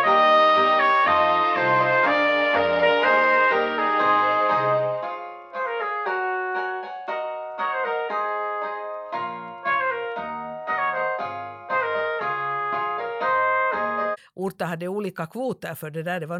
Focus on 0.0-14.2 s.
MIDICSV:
0, 0, Header, 1, 5, 480
1, 0, Start_track
1, 0, Key_signature, -4, "major"
1, 0, Tempo, 495050
1, 45, Time_signature, 2, 2, 24, 8
1, 4365, Tempo, 514580
1, 4846, Key_signature, -5, "major"
1, 9645, Tempo, 505902
1, 13443, End_track
2, 0, Start_track
2, 0, Title_t, "Cavaquinho"
2, 0, Program_c, 0, 24
2, 55, Note_on_c, 0, 67, 84
2, 65, Note_on_c, 0, 70, 85
2, 65, Note_on_c, 0, 79, 76
2, 67, Note_on_c, 0, 75, 88
2, 527, Note_off_c, 0, 67, 0
2, 535, Note_off_c, 0, 79, 0
2, 536, Note_off_c, 0, 70, 0
2, 536, Note_off_c, 0, 75, 0
2, 538, Note_on_c, 0, 67, 69
2, 548, Note_on_c, 0, 70, 74
2, 554, Note_on_c, 0, 75, 69
2, 559, Note_on_c, 0, 79, 68
2, 1019, Note_off_c, 0, 67, 0
2, 1024, Note_off_c, 0, 70, 0
2, 1027, Note_off_c, 0, 75, 0
2, 1029, Note_off_c, 0, 79, 0
2, 1029, Note_on_c, 0, 65, 74
2, 1032, Note_on_c, 0, 72, 65
2, 1036, Note_on_c, 0, 69, 81
2, 1037, Note_on_c, 0, 75, 72
2, 1495, Note_off_c, 0, 65, 0
2, 1507, Note_off_c, 0, 72, 0
2, 1507, Note_on_c, 0, 65, 62
2, 1509, Note_off_c, 0, 69, 0
2, 1509, Note_off_c, 0, 75, 0
2, 1520, Note_on_c, 0, 69, 63
2, 1521, Note_on_c, 0, 72, 70
2, 1521, Note_on_c, 0, 75, 67
2, 1731, Note_off_c, 0, 75, 0
2, 1742, Note_on_c, 0, 75, 46
2, 1744, Note_off_c, 0, 72, 0
2, 1752, Note_off_c, 0, 65, 0
2, 1752, Note_off_c, 0, 69, 0
2, 1756, Note_on_c, 0, 72, 37
2, 1763, Note_on_c, 0, 69, 43
2, 1959, Note_off_c, 0, 69, 0
2, 1963, Note_on_c, 0, 70, 73
2, 1966, Note_on_c, 0, 68, 72
2, 1968, Note_off_c, 0, 72, 0
2, 1970, Note_off_c, 0, 75, 0
2, 1971, Note_on_c, 0, 77, 75
2, 1974, Note_on_c, 0, 74, 79
2, 2444, Note_off_c, 0, 68, 0
2, 2445, Note_off_c, 0, 70, 0
2, 2449, Note_off_c, 0, 77, 0
2, 2450, Note_off_c, 0, 74, 0
2, 2455, Note_on_c, 0, 68, 70
2, 2456, Note_on_c, 0, 70, 65
2, 2460, Note_on_c, 0, 77, 67
2, 2468, Note_on_c, 0, 74, 76
2, 2686, Note_off_c, 0, 74, 0
2, 2692, Note_off_c, 0, 77, 0
2, 2698, Note_on_c, 0, 74, 48
2, 2701, Note_off_c, 0, 68, 0
2, 2702, Note_off_c, 0, 70, 0
2, 2703, Note_on_c, 0, 77, 44
2, 2714, Note_on_c, 0, 70, 40
2, 2917, Note_off_c, 0, 70, 0
2, 2926, Note_off_c, 0, 74, 0
2, 2926, Note_on_c, 0, 68, 82
2, 2929, Note_off_c, 0, 77, 0
2, 2929, Note_on_c, 0, 70, 75
2, 2936, Note_on_c, 0, 75, 76
2, 2937, Note_on_c, 0, 80, 85
2, 3393, Note_off_c, 0, 68, 0
2, 3393, Note_off_c, 0, 70, 0
2, 3397, Note_on_c, 0, 67, 78
2, 3398, Note_off_c, 0, 75, 0
2, 3404, Note_on_c, 0, 70, 72
2, 3406, Note_off_c, 0, 80, 0
2, 3410, Note_on_c, 0, 75, 70
2, 3412, Note_on_c, 0, 79, 84
2, 3862, Note_off_c, 0, 75, 0
2, 3866, Note_off_c, 0, 67, 0
2, 3869, Note_off_c, 0, 70, 0
2, 3869, Note_off_c, 0, 79, 0
2, 3870, Note_on_c, 0, 63, 70
2, 3873, Note_on_c, 0, 68, 72
2, 3873, Note_on_c, 0, 75, 81
2, 3876, Note_on_c, 0, 72, 93
2, 4339, Note_off_c, 0, 63, 0
2, 4349, Note_off_c, 0, 72, 0
2, 4350, Note_on_c, 0, 63, 79
2, 4352, Note_off_c, 0, 68, 0
2, 4356, Note_off_c, 0, 75, 0
2, 4356, Note_on_c, 0, 68, 75
2, 4361, Note_on_c, 0, 72, 68
2, 4368, Note_on_c, 0, 75, 71
2, 4840, Note_off_c, 0, 63, 0
2, 4845, Note_off_c, 0, 72, 0
2, 4848, Note_off_c, 0, 68, 0
2, 4848, Note_off_c, 0, 75, 0
2, 4851, Note_on_c, 0, 65, 50
2, 4852, Note_on_c, 0, 68, 54
2, 4855, Note_on_c, 0, 73, 54
2, 4862, Note_on_c, 0, 77, 57
2, 5316, Note_off_c, 0, 65, 0
2, 5326, Note_off_c, 0, 73, 0
2, 5327, Note_on_c, 0, 65, 44
2, 5328, Note_off_c, 0, 68, 0
2, 5335, Note_off_c, 0, 77, 0
2, 5337, Note_on_c, 0, 73, 47
2, 5339, Note_on_c, 0, 68, 44
2, 5347, Note_on_c, 0, 77, 45
2, 5559, Note_off_c, 0, 77, 0
2, 5567, Note_off_c, 0, 73, 0
2, 5570, Note_on_c, 0, 77, 27
2, 5578, Note_off_c, 0, 68, 0
2, 5581, Note_off_c, 0, 65, 0
2, 5582, Note_on_c, 0, 73, 31
2, 5592, Note_on_c, 0, 68, 24
2, 5806, Note_off_c, 0, 77, 0
2, 5808, Note_off_c, 0, 73, 0
2, 5813, Note_off_c, 0, 68, 0
2, 5815, Note_on_c, 0, 78, 54
2, 5817, Note_on_c, 0, 70, 58
2, 5820, Note_on_c, 0, 73, 61
2, 5822, Note_on_c, 0, 80, 54
2, 6259, Note_off_c, 0, 70, 0
2, 6269, Note_off_c, 0, 73, 0
2, 6270, Note_on_c, 0, 70, 45
2, 6273, Note_off_c, 0, 78, 0
2, 6276, Note_off_c, 0, 80, 0
2, 6280, Note_on_c, 0, 73, 43
2, 6284, Note_on_c, 0, 78, 53
2, 6287, Note_on_c, 0, 80, 60
2, 6522, Note_off_c, 0, 80, 0
2, 6524, Note_off_c, 0, 70, 0
2, 6529, Note_off_c, 0, 73, 0
2, 6531, Note_off_c, 0, 78, 0
2, 6533, Note_on_c, 0, 80, 36
2, 6541, Note_on_c, 0, 78, 31
2, 6543, Note_on_c, 0, 73, 31
2, 6759, Note_off_c, 0, 80, 0
2, 6763, Note_off_c, 0, 78, 0
2, 6764, Note_off_c, 0, 73, 0
2, 6767, Note_on_c, 0, 66, 63
2, 6770, Note_on_c, 0, 70, 72
2, 6773, Note_on_c, 0, 75, 68
2, 6775, Note_on_c, 0, 78, 60
2, 7223, Note_off_c, 0, 66, 0
2, 7229, Note_off_c, 0, 70, 0
2, 7232, Note_off_c, 0, 75, 0
2, 7234, Note_on_c, 0, 66, 46
2, 7236, Note_off_c, 0, 78, 0
2, 7240, Note_on_c, 0, 70, 53
2, 7243, Note_on_c, 0, 75, 61
2, 7247, Note_on_c, 0, 78, 62
2, 7476, Note_off_c, 0, 78, 0
2, 7479, Note_off_c, 0, 75, 0
2, 7482, Note_off_c, 0, 66, 0
2, 7485, Note_off_c, 0, 70, 0
2, 7487, Note_on_c, 0, 78, 35
2, 7491, Note_on_c, 0, 75, 31
2, 7501, Note_on_c, 0, 70, 32
2, 7711, Note_off_c, 0, 75, 0
2, 7713, Note_off_c, 0, 78, 0
2, 7715, Note_off_c, 0, 70, 0
2, 7715, Note_on_c, 0, 63, 47
2, 7718, Note_on_c, 0, 68, 53
2, 7718, Note_on_c, 0, 72, 57
2, 7722, Note_on_c, 0, 75, 67
2, 8190, Note_off_c, 0, 63, 0
2, 8197, Note_off_c, 0, 68, 0
2, 8197, Note_off_c, 0, 72, 0
2, 8199, Note_off_c, 0, 75, 0
2, 8201, Note_on_c, 0, 63, 48
2, 8212, Note_on_c, 0, 68, 43
2, 8216, Note_on_c, 0, 72, 51
2, 8226, Note_on_c, 0, 75, 44
2, 8671, Note_off_c, 0, 63, 0
2, 8674, Note_off_c, 0, 68, 0
2, 8675, Note_on_c, 0, 65, 55
2, 8678, Note_on_c, 0, 70, 71
2, 8681, Note_off_c, 0, 72, 0
2, 8684, Note_off_c, 0, 75, 0
2, 8685, Note_on_c, 0, 73, 61
2, 8688, Note_on_c, 0, 77, 62
2, 9158, Note_off_c, 0, 65, 0
2, 9163, Note_off_c, 0, 70, 0
2, 9166, Note_off_c, 0, 73, 0
2, 9168, Note_off_c, 0, 77, 0
2, 9169, Note_on_c, 0, 65, 52
2, 9177, Note_on_c, 0, 70, 44
2, 9180, Note_on_c, 0, 73, 57
2, 9190, Note_on_c, 0, 77, 56
2, 9630, Note_off_c, 0, 70, 0
2, 9641, Note_off_c, 0, 65, 0
2, 9641, Note_on_c, 0, 70, 61
2, 9645, Note_on_c, 0, 63, 52
2, 9646, Note_off_c, 0, 77, 0
2, 9647, Note_off_c, 0, 73, 0
2, 9650, Note_on_c, 0, 78, 59
2, 9651, Note_on_c, 0, 75, 54
2, 10115, Note_off_c, 0, 63, 0
2, 10117, Note_off_c, 0, 70, 0
2, 10126, Note_on_c, 0, 63, 52
2, 10127, Note_off_c, 0, 75, 0
2, 10128, Note_on_c, 0, 70, 58
2, 10129, Note_off_c, 0, 78, 0
2, 10139, Note_on_c, 0, 75, 53
2, 10143, Note_on_c, 0, 78, 54
2, 10377, Note_off_c, 0, 63, 0
2, 10378, Note_off_c, 0, 70, 0
2, 10381, Note_off_c, 0, 78, 0
2, 10384, Note_off_c, 0, 75, 0
2, 10393, Note_on_c, 0, 78, 33
2, 10400, Note_on_c, 0, 75, 28
2, 10405, Note_on_c, 0, 70, 33
2, 10610, Note_off_c, 0, 70, 0
2, 10614, Note_off_c, 0, 78, 0
2, 10614, Note_on_c, 0, 68, 51
2, 10615, Note_on_c, 0, 65, 56
2, 10618, Note_off_c, 0, 75, 0
2, 10626, Note_on_c, 0, 73, 54
2, 10627, Note_on_c, 0, 77, 70
2, 11089, Note_off_c, 0, 65, 0
2, 11094, Note_off_c, 0, 73, 0
2, 11095, Note_off_c, 0, 77, 0
2, 11099, Note_on_c, 0, 63, 50
2, 11101, Note_off_c, 0, 68, 0
2, 11102, Note_on_c, 0, 72, 57
2, 11105, Note_on_c, 0, 68, 53
2, 11110, Note_on_c, 0, 75, 55
2, 11325, Note_off_c, 0, 75, 0
2, 11335, Note_off_c, 0, 72, 0
2, 11337, Note_on_c, 0, 75, 36
2, 11340, Note_off_c, 0, 68, 0
2, 11342, Note_off_c, 0, 63, 0
2, 11347, Note_on_c, 0, 72, 31
2, 11351, Note_on_c, 0, 68, 31
2, 11566, Note_off_c, 0, 75, 0
2, 11571, Note_off_c, 0, 72, 0
2, 11573, Note_off_c, 0, 68, 0
2, 11586, Note_on_c, 0, 65, 63
2, 11586, Note_on_c, 0, 73, 56
2, 11588, Note_on_c, 0, 68, 63
2, 11593, Note_on_c, 0, 77, 65
2, 12063, Note_off_c, 0, 65, 0
2, 12063, Note_off_c, 0, 73, 0
2, 12067, Note_off_c, 0, 77, 0
2, 12075, Note_on_c, 0, 65, 53
2, 12083, Note_off_c, 0, 68, 0
2, 12087, Note_on_c, 0, 68, 53
2, 12087, Note_on_c, 0, 73, 53
2, 12089, Note_on_c, 0, 77, 54
2, 12306, Note_off_c, 0, 77, 0
2, 12317, Note_off_c, 0, 73, 0
2, 12317, Note_on_c, 0, 77, 35
2, 12318, Note_off_c, 0, 65, 0
2, 12324, Note_off_c, 0, 68, 0
2, 12329, Note_on_c, 0, 73, 45
2, 12335, Note_on_c, 0, 68, 31
2, 12525, Note_off_c, 0, 68, 0
2, 12531, Note_on_c, 0, 63, 66
2, 12535, Note_off_c, 0, 77, 0
2, 12536, Note_on_c, 0, 68, 54
2, 12538, Note_off_c, 0, 73, 0
2, 12539, Note_on_c, 0, 75, 70
2, 12542, Note_on_c, 0, 72, 70
2, 13009, Note_off_c, 0, 63, 0
2, 13012, Note_off_c, 0, 68, 0
2, 13013, Note_off_c, 0, 75, 0
2, 13014, Note_off_c, 0, 72, 0
2, 13022, Note_on_c, 0, 63, 45
2, 13025, Note_on_c, 0, 68, 50
2, 13030, Note_on_c, 0, 72, 58
2, 13035, Note_on_c, 0, 75, 61
2, 13251, Note_off_c, 0, 75, 0
2, 13263, Note_off_c, 0, 63, 0
2, 13263, Note_on_c, 0, 75, 45
2, 13265, Note_off_c, 0, 68, 0
2, 13267, Note_off_c, 0, 72, 0
2, 13278, Note_on_c, 0, 72, 38
2, 13282, Note_on_c, 0, 68, 30
2, 13443, Note_off_c, 0, 68, 0
2, 13443, Note_off_c, 0, 72, 0
2, 13443, Note_off_c, 0, 75, 0
2, 13443, End_track
3, 0, Start_track
3, 0, Title_t, "Trumpet"
3, 0, Program_c, 1, 56
3, 33, Note_on_c, 1, 75, 107
3, 770, Note_on_c, 1, 73, 94
3, 785, Note_off_c, 1, 75, 0
3, 1034, Note_on_c, 1, 75, 88
3, 1048, Note_off_c, 1, 73, 0
3, 1511, Note_on_c, 1, 72, 75
3, 1526, Note_off_c, 1, 75, 0
3, 1754, Note_off_c, 1, 72, 0
3, 1774, Note_on_c, 1, 72, 86
3, 2006, Note_on_c, 1, 74, 83
3, 2021, Note_off_c, 1, 72, 0
3, 2478, Note_on_c, 1, 70, 76
3, 2493, Note_off_c, 1, 74, 0
3, 2713, Note_off_c, 1, 70, 0
3, 2725, Note_on_c, 1, 70, 95
3, 2947, Note_on_c, 1, 72, 94
3, 2961, Note_off_c, 1, 70, 0
3, 3408, Note_on_c, 1, 70, 81
3, 3423, Note_off_c, 1, 72, 0
3, 3667, Note_on_c, 1, 68, 86
3, 3682, Note_off_c, 1, 70, 0
3, 4624, Note_off_c, 1, 68, 0
3, 5331, Note_on_c, 1, 72, 62
3, 5449, Note_on_c, 1, 70, 75
3, 5463, Note_off_c, 1, 72, 0
3, 5585, Note_on_c, 1, 68, 70
3, 5599, Note_off_c, 1, 70, 0
3, 5819, Note_on_c, 1, 66, 63
3, 5833, Note_off_c, 1, 68, 0
3, 6535, Note_off_c, 1, 66, 0
3, 7253, Note_on_c, 1, 73, 64
3, 7377, Note_on_c, 1, 72, 71
3, 7391, Note_off_c, 1, 73, 0
3, 7482, Note_on_c, 1, 70, 71
3, 7496, Note_off_c, 1, 72, 0
3, 7711, Note_off_c, 1, 70, 0
3, 7719, Note_on_c, 1, 68, 64
3, 8412, Note_off_c, 1, 68, 0
3, 9165, Note_on_c, 1, 73, 73
3, 9308, Note_on_c, 1, 72, 71
3, 9322, Note_off_c, 1, 73, 0
3, 9411, Note_on_c, 1, 70, 63
3, 9425, Note_off_c, 1, 72, 0
3, 9641, Note_off_c, 1, 70, 0
3, 10131, Note_on_c, 1, 75, 69
3, 10231, Note_on_c, 1, 73, 77
3, 10245, Note_off_c, 1, 75, 0
3, 10358, Note_off_c, 1, 73, 0
3, 10364, Note_on_c, 1, 72, 57
3, 10583, Note_off_c, 1, 72, 0
3, 11102, Note_on_c, 1, 72, 77
3, 11221, Note_on_c, 1, 70, 82
3, 11235, Note_off_c, 1, 72, 0
3, 11577, Note_on_c, 1, 68, 70
3, 11592, Note_off_c, 1, 70, 0
3, 12313, Note_off_c, 1, 68, 0
3, 12322, Note_on_c, 1, 70, 60
3, 12552, Note_on_c, 1, 72, 71
3, 12566, Note_off_c, 1, 70, 0
3, 13021, Note_on_c, 1, 68, 66
3, 13035, Note_off_c, 1, 72, 0
3, 13443, Note_off_c, 1, 68, 0
3, 13443, End_track
4, 0, Start_track
4, 0, Title_t, "Violin section"
4, 0, Program_c, 2, 48
4, 52, Note_on_c, 2, 63, 85
4, 55, Note_on_c, 2, 55, 85
4, 60, Note_on_c, 2, 70, 85
4, 1008, Note_off_c, 2, 55, 0
4, 1010, Note_off_c, 2, 70, 0
4, 1016, Note_on_c, 2, 65, 81
4, 1020, Note_on_c, 2, 69, 84
4, 1960, Note_off_c, 2, 63, 0
4, 1968, Note_off_c, 2, 65, 0
4, 1970, Note_off_c, 2, 69, 0
4, 1971, Note_on_c, 2, 56, 84
4, 1972, Note_on_c, 2, 62, 69
4, 1978, Note_on_c, 2, 70, 99
4, 2915, Note_off_c, 2, 62, 0
4, 2925, Note_on_c, 2, 63, 76
4, 3384, Note_off_c, 2, 56, 0
4, 3388, Note_on_c, 2, 55, 71
4, 3859, Note_off_c, 2, 70, 0
4, 3866, Note_off_c, 2, 55, 0
4, 3875, Note_on_c, 2, 72, 83
4, 3881, Note_on_c, 2, 56, 79
4, 4828, Note_off_c, 2, 63, 0
4, 4836, Note_off_c, 2, 72, 0
4, 4839, Note_off_c, 2, 56, 0
4, 13443, End_track
5, 0, Start_track
5, 0, Title_t, "Upright bass"
5, 0, Program_c, 3, 32
5, 42, Note_on_c, 3, 39, 94
5, 355, Note_off_c, 3, 39, 0
5, 529, Note_on_c, 3, 40, 105
5, 844, Note_off_c, 3, 40, 0
5, 1022, Note_on_c, 3, 41, 105
5, 1334, Note_off_c, 3, 41, 0
5, 1508, Note_on_c, 3, 36, 113
5, 1815, Note_off_c, 3, 36, 0
5, 1978, Note_on_c, 3, 34, 89
5, 2287, Note_off_c, 3, 34, 0
5, 2463, Note_on_c, 3, 41, 116
5, 2768, Note_off_c, 3, 41, 0
5, 2942, Note_on_c, 3, 39, 98
5, 3245, Note_off_c, 3, 39, 0
5, 3408, Note_on_c, 3, 39, 100
5, 3715, Note_off_c, 3, 39, 0
5, 3885, Note_on_c, 3, 32, 106
5, 4199, Note_off_c, 3, 32, 0
5, 4371, Note_on_c, 3, 36, 101
5, 4682, Note_off_c, 3, 36, 0
5, 8695, Note_on_c, 3, 34, 82
5, 9004, Note_off_c, 3, 34, 0
5, 9177, Note_on_c, 3, 34, 82
5, 9484, Note_off_c, 3, 34, 0
5, 9657, Note_on_c, 3, 39, 88
5, 9966, Note_off_c, 3, 39, 0
5, 10152, Note_on_c, 3, 39, 79
5, 10456, Note_off_c, 3, 39, 0
5, 10630, Note_on_c, 3, 32, 94
5, 10933, Note_off_c, 3, 32, 0
5, 11103, Note_on_c, 3, 32, 77
5, 11409, Note_off_c, 3, 32, 0
5, 11583, Note_on_c, 3, 37, 87
5, 11894, Note_off_c, 3, 37, 0
5, 12074, Note_on_c, 3, 34, 80
5, 12382, Note_off_c, 3, 34, 0
5, 12557, Note_on_c, 3, 32, 72
5, 12859, Note_off_c, 3, 32, 0
5, 13032, Note_on_c, 3, 39, 87
5, 13330, Note_off_c, 3, 39, 0
5, 13443, End_track
0, 0, End_of_file